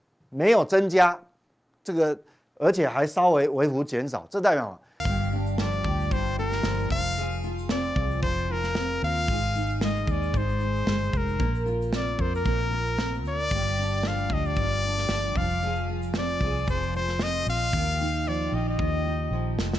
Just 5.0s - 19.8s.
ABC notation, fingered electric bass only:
X:1
M:4/4
L:1/8
Q:"Swing 16ths" 1/4=114
K:Fdor
V:1 name="Fingered electric bass" clef=bass
G,,,3 D,, G,,,2 G,,, F,,,- | F,,,3 C,, F,,,3 E,, | A,,,3 E,, A,,,2 G,,, F,,, | B,,,3 F,, B,,,3 D,, |
G,,,3 D,, G,,,2 G,,, F,,,- | F,,,3 C,, F,,,3 B,,, | E,,3 B,,, E,,2 B,,, F,,, |]